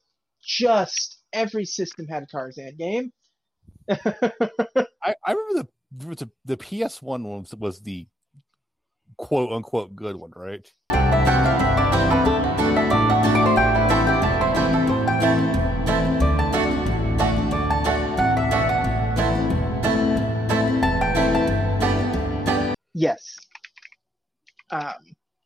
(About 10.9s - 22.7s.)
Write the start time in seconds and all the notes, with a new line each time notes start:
10.93 C2 C3 C4 G4 G5
11.12 E4 E5
11.25 E3 G3 C4 E4 F#4 A4 C5 F#5 G5
11.43 C4 E4 F4 F5
11.59 G1 G2 C4 E4 E5
11.77 D4 E4 D5
11.92 E3 G3 C4 E4 C5 G5
12.10 B3 C4 E4 A4 B4
12.25 D2 D3 A3 A4
12.44 F#4
12.57 D3 A3 D4 F#4 D5 F#5
12.76 E4 A4 E5
12.90 A1 A2 D4 F#4 D5
13.09 A3 F#4 F#5
13.23 D3 A3 D4 F#4 A4 D5 F#5 A5
13.35 D5 D6
13.42 A3 C5 C6
13.56 A1 A2 A3 G4 G5
13.75 B3 E4 B4
13.89 E3 G3 A3 C4 E4 A4 C5 E5 G5
14.07 C4 E4 G4 G5
14.22 E1 E2 A3 A4 A5
14.41 E4 C5 C6
14.55 E3 G3 A3 C4 E4 C5 G5
14.73 C4 E4 A4
14.87 A1 A2 C5
15.07 G5
15.20 E3 A3 C4 E4 C5 A5
15.38 C4 E4
15.54 E1 E2
15.86 E3 A3 C4 E4 C5 A5
16.05 C4 E4
16.20 D2 D3 D5
16.39 A5
16.52 D3 A3 D4 F#4 D5 F#5
16.71 D4 F#4
16.86 A1 A2
17.18 D3 A3 D4 F#4 D5 F#5
17.36 D4 F#4
17.51 D2 D3 D5
17.70 A5
17.84 D3 A3 D4 F#4 D5 F#5
18.17 A1 C3 F#5
18.37 E5
18.51 B2 A3 D4 F#4 D5 F#5
18.69 F#5
18.84 A1 A2
19.16 E3 A3 C4 E4 C5 A5
19.35 C4 E4
19.50 E1 E2
19.83 E3 A3 C4 E4 C5 A5
20.16 A1 A2
20.49 E3 A3 C4 E4 C5 A5
20.67 C4 E4
20.82 E1 E2 A5
21.01 G5
21.15 E3 A3 C4 E4 C5 A5
21.35 A5
21.47 G1 G2
21.80 D3 G3 B3 D4 G4 D5 G5
21.99 B3 G4
22.13 D2 D3
22.46 D3 G3 B3 D4 G4 D5 G5